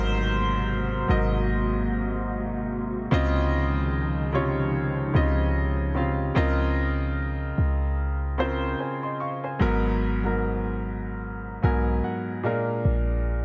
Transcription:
Already playing: G#1 G#2 C3 F#3 G#3 A#3 F#4 A#4 C5
1.08 G#1 G#2 F#3 A#4 D#5
3.11 C#2 C#3 D#3 F3 G#3 C4 D#4 F4 D#5
4.33 C3 C#3 F4 C#5
5.14 C#2 C#3 C4 F4 D#5
5.95 C#3 C4 F4 F5
6.35 C#2 C#3 C4 F4 A#4 D#5
7.58 C#2
8.38 C#3 C4 F4 A#4 C5
8.80 C5 G#5
9.03 D#5 C6
9.20 F5 C#6
9.44 C5 G#5
9.59 G#1 G#2 F#3 B3 A#4
10.24 G#2 F#3 B3 A#4
11.62 B1 G#2 F#3 B3 A#4 G#5
12.04 F#5
12.43 A#2 G#3 D4 A#4 F5
12.85 A#1

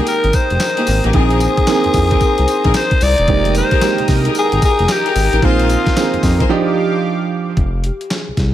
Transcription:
Already playing: D#3 G#3 A#3 G4 A#4 G5 A#5 D#6
0.07 A#4, closed hi-hat, tambourine
0.24 G#1, closed hi-hat
0.33 C5, kick, closed hi-hat, tambourine
0.50 F1, closed hi-hat
0.60 snare, clap, closed hi-hat, tambourine
0.77 A#3 D#4 G4 G#4, closed hi-hat
0.87 G#1, open hi-hat, tambourine
1.03 A1 A#3 D#4 G4 G#4, closed hi-hat
1.13 A#1 D#3 A#3 C4 D#4 G#4 A#4 C5, kick, closed hi-hat
1.30 closed hi-hat
1.40 closed hi-hat, tambourine
1.57 kick, closed hi-hat
1.67 D#3 A#3 C4 G#4, snare, clap, closed hi-hat, tambourine
1.84 F2, closed hi-hat
1.94 F2, kick, open hi-hat, tambourine
2.11 C4 D#4 G#4 A#4, kick, closed hi-hat
2.21 kick, closed hi-hat, tambourine
2.38 C2, closed hi-hat
2.48 closed hi-hat, tambourine
2.64 A#1 C4 D#4 G#4 A#4, kick, closed hi-hat
2.74 C5, snare, clap, closed hi-hat, tambourine
2.91 kick, closed hi-hat
3.01 C2 D5, open hi-hat, tambourine
3.18 E1, closed hi-hat
3.28 F1 D#3 G#3 A#3 G4 A#4 G5 A#5 D#6, kick, closed hi-hat
3.45 closed hi-hat
3.55 C5, closed hi-hat, tambourine
3.71 D#4 G4 G#4 A#4, kick, closed hi-hat
3.81 D#3 G#3 A#3 G4, snare, clap, closed hi-hat, tambourine
3.98 C2, closed hi-hat
4.08 C2, kick, snare, open hi-hat, tambourine
4.25 D#4 G4 G#4 A#4, closed hi-hat
4.35 G#4, closed hi-hat, tambourine
4.52 G#1, closed hi-hat
4.62 G#4, kick, closed hi-hat, tambourine
4.79 F1, closed hi-hat
4.88 G4, snare, clap, closed hi-hat, tambourine
5.05 D#4 G4 G#4 A#4, closed hi-hat
5.16 G#1, open hi-hat, tambourine
5.32 A1 D#4 G4 G#4 A#4, closed hi-hat
5.42 A#1 D#3 A#3 C4 D#4 F4 G#4 A#4 C5 D#6, kick, closed hi-hat
5.59 closed hi-hat
5.70 closed hi-hat, tambourine
5.86 kick, snare, closed hi-hat
5.96 D#3 A#3 C4 G#4, snare, clap, closed hi-hat, tambourine
6.13 F2, closed hi-hat
6.23 F2, kick, snare, open hi-hat, tambourine
6.40 D#4 G#4 A#4 C5, kick, closed hi-hat
6.49 F3 D4 D#4 G4 F5 D6
7.57 F1, kick, closed hi-hat
7.84 G4, closed hi-hat
8.01 closed hi-hat
8.10 G#4, snare, clap, closed hi-hat
8.28 C2
8.37 C2, kick, snare, closed hi-hat

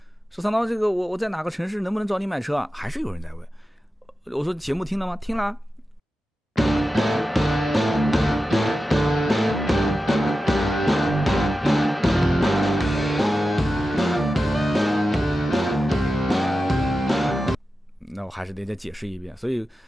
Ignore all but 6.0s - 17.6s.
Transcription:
6.57 D2 D3 A3 D4 A4 D5 F#5, kick, snare, crash
6.77 muted fingered electric bass stroke, muted overdriven electric guitar stroke
6.95 A2 A3 E4 A4, snare, crash
7.16 muted overdriven electric guitar stroke, muted fingered electric bass stroke
7.35 D3 D4 A4 D5, kick, snare, crash
7.74 A2 A3 E4 A4, snare, crash
7.93 D2 D3 A3
8.13 D2 D3 A3 D4, kick, snare, crash
8.33 muted overdriven electric guitar stroke, muted fingered electric bass stroke
8.51 A2 A3 E4 A4, snare, crash
8.71 D5, muted fingered electric bass stroke, muted overdriven electric guitar stroke
8.90 D3 D4 A4 D5 F#5, kick, snare, crash
9.13 F#5
9.28 A2 A3 E4 A4, snare, crash
9.32 A5
9.49 D2 D3 A3 B5
9.68 G1 G2 D3 G3 G4 D5 G5, kick, snare, crash
9.89 muted overdriven electric guitar stroke, muted fingered electric bass stroke
10.07 D2 D3 A3 D4, snare, crash
10.26 muted fingered electric bass stroke, muted overdriven electric guitar stroke
10.47 G2 G3 D4 G4, kick, snare, crash
10.86 D2 D3 A3 D4, snare, crash
11.06 G1 G2 D3
11.26 G1 G2 D3 G3, kick, snare, crash
11.45 muted fingered electric bass stroke, muted overdriven electric guitar stroke
11.63 D2 D3 A3 D4, snare, crash
11.84 muted fingered electric bass stroke, muted overdriven electric guitar stroke
12.03 F1 F2 C3 F3 F4 C5 F5, kick, snare, crash
12.23 kick
12.40 G1 G2 D3 G3 G4 D5 G5, snare, crash
12.61 snare
12.80 D2 D3 A3 D4 F#4 A4 D5, kick, crash
13.18 G#2 G#3 D#4 G#4 D#5 G#5, snare, open hi-hat
13.57 D2 D3 A3 D4 F#4 A4 D5, kick, open hi-hat
13.97 F2 F3 C4 F4 F5, snare, open hi-hat
14.17 D2 D3 A3 D5
14.35 D2 D3 A3 D4 C5, kick, open hi-hat
14.55 D#5
14.74 G#2 G#3 D#4 G#4 D#5, snare, open hi-hat
15.12 D2 D3 A3 D4 F#4 A4 D5, kick, open hi-hat
15.51 F2 F3 C4 F4, snare, open hi-hat
15.71 D2 D3 A3
15.90 C2 C3 G3 C4 G4 C5, kick, open hi-hat
16.28 F#2 F#3 C#4 F#4 C#5 G5, snare, open hi-hat
16.69 C2 C3 G3 C4 G4 C5, kick, open hi-hat
17.08 D2 D3 A3 D4 F5, snare, open hi-hat
17.28 C2 C3 G3
17.32 D5
17.47 C2 C3 G3 C4 C5, kick, open hi-hat

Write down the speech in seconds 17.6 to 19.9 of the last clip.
那我还是得再解释一遍。所以。